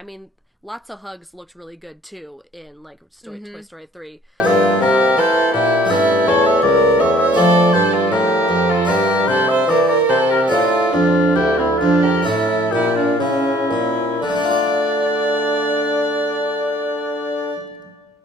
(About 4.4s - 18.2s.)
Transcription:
<<
  \new Staff \with { instrumentName = "Oboe" } { \time 4/4 \key d \minor \tempo 4 = 72 a'8 bes'8 c''8 g'8 a'8 cis''16 e''16 d''8 e''16 e''16 | d''8 c''16 a'16 bes'8. a'16 bes'8 c''16 e''16 d''16 d''16 c''16 bes'16 | a'8 f'8 g'16 e'16 f'16 bes'16 a'8 g'16 f'16 e'4 | d'1 | }
  \new Staff \with { instrumentName = "Violin" } { \time 4/4 \key d \minor f'8 g'8 a'8 e'8 e'8 a'16 cis''16 bes'8 cis''16 cis''16 | a'8 a'16 f'16 g'8. f'16 g'8 a'16 c''16 bes'16 bes'16 a'16 g'16 | f'8 d'8 e'16 c'16 d'16 g'16 e'8 e'16 d'16 cis'4 | d''1 | }
  \new Staff \with { instrumentName = "Harpsichord" } { \time 4/4 \key d \minor <bes e'>2 <a cis' e'>2 | <a d' f'>2 <d' e'>2 | <d' f'>2 <cis' e'>2 | <d a d' f' d''>1 | }
  \new Staff \with { instrumentName = "Harpsichord" } { \clef bass \time 4/4 \key d \minor g,8 c8 e8 bes,8 g,8 e,8 cis,8 e,8 | f,8 g,8 a,8 f,8 g,8 c8 e8 c8 | a,8 f,8 d,8 f,8 a,8 bes,8 cis8 bes,8 | r1 | }
  \new Staff \with { instrumentName = "Bassoon" } { \clef bass \time 4/4 \key d \minor g,8 c8 e8 bes,8 g,8 e,8 cis,8 e,8 | f,8 g,8 a,8 f,8 g,8 c8 e8 c8 | a,8 f,8 d,8 f,8 a,8 bes,8 cis8 bes,8 | d1 | }
>>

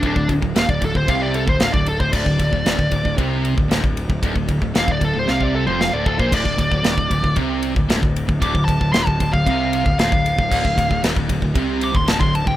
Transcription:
<<
  \new Staff \with { instrumentName = "Lead electric guitar" } { \time 4/4 \key d \minor \tempo 4 = 114 d'8 r8 f''16 d''16 a'16 c''16 f''16 d''16 a'16 c''16 f''16 d''16 a'16 c''16 | d''2 r2 | r4 f''16 d''16 a'16 c''16 f''16 d''16 a'16 c''16 f''16 d''16 a'16 c''16 | d''2 r2 |
d'''8 a''8 c'''16 a''8 f''4~ f''16 f''4~ | f''4 r4. d'''16 c'''16 a''16 c'''16 a''16 g''16 | }
  \new Staff \with { instrumentName = "Distorted electric guitar" } { \clef bass \time 4/4 \key d \minor d,16 d,16 d,16 d,16 ees,16 d,16 d,16 d,16 c8. d,16 d,16 d,8 d,16 | d,16 d,16 d,16 d,16 ees,16 d,16 d,16 d,16 c8. d,16 d,16 d,8 d,16 | d,16 d,16 d,16 d,16 ees,16 d,16 d,16 d,16 c8. f,8 d,8 bes,16 | d,16 d,16 d,16 d,16 ees,16 d,16 d,16 d,16 c8. d,16 d,16 d,8 d,16 |
d,16 d,16 d,16 d,16 ees,16 d,16 d,16 d,16 c8. d,16 d,16 d,8 d,16 | d,16 d,16 d,16 d,16 ees,16 d,16 d,16 d,16 c8. d,16 d,16 d,8 d,16 | }
  \new Staff \with { instrumentName = "Distorted electric guitar" } { \clef bass \time 4/4 \key d \minor d,16 d,16 d,16 d,16 ees,16 d,16 d,16 d,16 c8. d,16 d,16 d,8 d,16 | d,16 d,16 d,16 d,16 ees,16 d,16 d,16 d,16 c8. d,16 d,16 d,8 d,16 | d,16 d,16 d,16 d,16 ees,16 d,16 d,16 d,16 c8. f,8 d,8 bes,16 | d,16 d,16 d,16 d,16 ees,16 d,16 d,16 d,16 c8. d,16 d,16 d,8 d,16 |
d,16 d,16 d,16 d,16 ees,16 d,16 d,16 d,16 c8. d,16 d,16 d,8 d,16 | d,16 d,16 d,16 d,16 ees,16 d,16 d,16 d,16 c8. d,16 d,16 d,8 d,16 | }
  \new Staff \with { instrumentName = "Picked electric bass" } { \clef bass \time 4/4 \key d \minor d,,16 d,,16 d,,16 d,,16 ees,,16 d,,16 d,,16 d,,16 c,8. d,,16 d,,16 d,,8 d,,16 | d,,16 d,,16 d,,16 d,,16 ees,,16 d,,16 d,,16 d,,16 c,8. d,,16 d,,16 d,,8 d,,16 | d,,16 d,,16 d,,16 d,,16 ees,,16 d,,16 d,,16 d,,16 c,8. f,,8 d,,8 bes,,16 | d,,16 d,,16 d,,16 d,,16 ees,,16 d,,16 d,,16 d,,16 c,8. d,,16 d,,16 d,,8 d,,16 |
d,,16 d,,16 d,,16 d,,16 ees,,16 d,,16 d,,16 d,,16 c,8. d,,16 d,,16 d,,8 d,,16 | d,,16 d,,16 d,,16 d,,16 ees,,16 d,,16 d,,16 d,,16 c,8. d,,16 d,,16 d,,8 d,,16 | }
  \new DrumStaff \with { instrumentName = "Drums" } \drummode { \time 4/4 <bd cymr>16 bd16 <bd cymr>16 bd16 <cymr sn>16 bd16 <bd cymr>16 bd16 <bd cymr>8 cymr16 bd16 <cymr sn>16 bd16 cymr16 bd16 | <cymc bd>16 bd16 <bd cymr>16 bd16 <cymr sn>16 bd16 <bd cymr>16 bd16 <bd cymr>8 cymr16 bd16 <cymr sn>16 bd16 cymr16 bd16 | <bd cymr>16 bd16 <bd cymr>16 bd16 <cymr sn>16 bd16 <bd cymr>8 sn16 bd8 toml16 sn8 bd16 bd16 | <cymc bd cymr>16 bd16 <bd cymr>16 bd16 <cymr sn>16 bd16 <bd cymr>16 bd16 <bd cymr>8 cymr16 bd16 <cymr sn>16 bd16 cymr16 bd16 |
<bd cymr>16 bd16 <bd cymr>16 bd16 <cymr sn>16 bd16 <bd cymr>16 bd16 <bd cymr>8 cymr16 bd16 <cymr sn>16 bd16 cymr16 bd16 | <cymc bd>16 bd16 <bd cymr>16 bd16 <cymr sn>16 bd16 <bd cymr>16 bd16 <bd cymr>8 cymr16 bd16 <cymr sn>16 bd16 cymr16 bd16 | }
>>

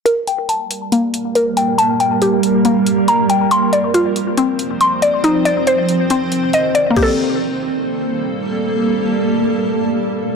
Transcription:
<<
  \new Staff \with { instrumentName = "Synth pluck" } { \time 4/4 \key g \minor \tempo 4 = 139 bes'8 g''8 a''4 bes4 bes'8 g''8 | a''8 g''8 g'4 bes4 bes''8 g''8 | c'''8 d''8 f'4 c'4 c'''8 d''8 | ees'8 d''8 c''4 c'4 ees''8 d''8 |
<bes g' a'>1~ | <bes g' a'>1 | }
  \new Staff \with { instrumentName = "Ambient pad" } { \time 4/4 \key g \minor <g bes bes'>1~ | <g bes bes'>1 | <c' c''>1~ | <c' c''>1 |
<g bes a'>1~ | <g bes a'>1 | }
  \new DrumStaff \with { instrumentName = "Drums" } \drummode { \time 4/4 hh8 hh8 hh8 hh8 hh8 hh8 hh8 hh8 | hh8 hh8 hh8 hh8 hh8 hh8 hh8 hh8 | hh8 hh8 hh8 hh8 hh8 hh8 hh8 hh8 | hh8 hh8 hh8 hh8 hh8 hh8 hh8 hh8 |
<cymc bd>4 r4 r4 r4 | r4 r4 r4 r4 | }
>>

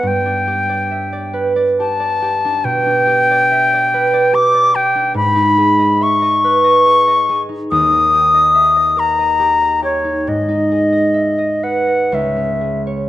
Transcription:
<<
  \new Staff \with { instrumentName = "Flute" } { \time 3/4 \key g \major \tempo 4 = 70 g''4. r8 a''4 | g''2 d'''8 g''8 | \key gis \minor b''4 cis'''2 | dis'''4. ais''4 cis''8 |
dis''4. fis''8 e''8 r8 | }
  \new Staff \with { instrumentName = "Harp" } { \time 3/4 \key g \major <g, b g' b'>16 d'16 g'16 d''16 e''16 d''16 b'16 d''16 g'16 d''16 g'16 d'16 | b,16 d'16 g'16 d''16 e''16 d''16 b'16 d''16 g'16 d''16 g'16 d'16 | \key gis \minor gis,16 dis'16 gis'16 dis''16 e''16 dis''16 b'16 dis''16 gis'16 dis''16 gis'16 dis'16 | dis,16 dis'16 g'16 dis''16 e''16 dis''16 ais'16 dis''16 g'16 dis''16 g'16 dis'16 |
gis,16 dis'16 gis'16 dis''16 e''16 dis''16 b'16 dis''16 cis,16 cis'16 gis'16 cis''16 | }
>>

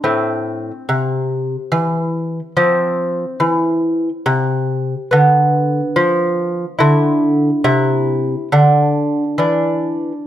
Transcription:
<<
  \new Staff \with { instrumentName = "Lute" } { \time 3/4 \key a \minor \tempo 4 = 70 c'2. | \key f \lydian c'2. | b2 e'4 | e'4 d'4 d'4 | }
  \new Staff \with { instrumentName = "Lute" } { \clef bass \time 3/4 \key a \minor a,4 c4 e4 | \key f \lydian f4 e4 c4 | d4 f4 d4 | c4 d4 e4 | }
>>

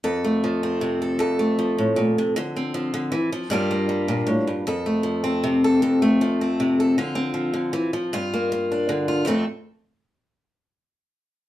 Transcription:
\new Staff \with { instrumentName = "Steel-string acoustic guitar" } { \clef bass \time 12/8 \key f \major \tempo 4. = 104 << { a'8 a4 c'4 a'8 a'8 a2~ a8 | r8 c'2~ c'8 <g bes d' f'>8 bes2~ bes8 | a'8 a4 c'4 a'8 a'8 a4 c'4 a'8 | f'8 c'2~ c'8 f'8 bes4 d'4 f'8 |
<f a c' a'>8 r1 r4. | } \\ { f,4 f4 c4 f,4 f8 a,8 bes,8 c8 | d4 f8 d8 e8 f8 g,4 g8 bes,8 a,8 g,8 | f,4 f4 c4 f,4 f4 c4 | d4 f8 d8 e8 f8 g,2 d4 |
f,8 r1 r4. | } >> }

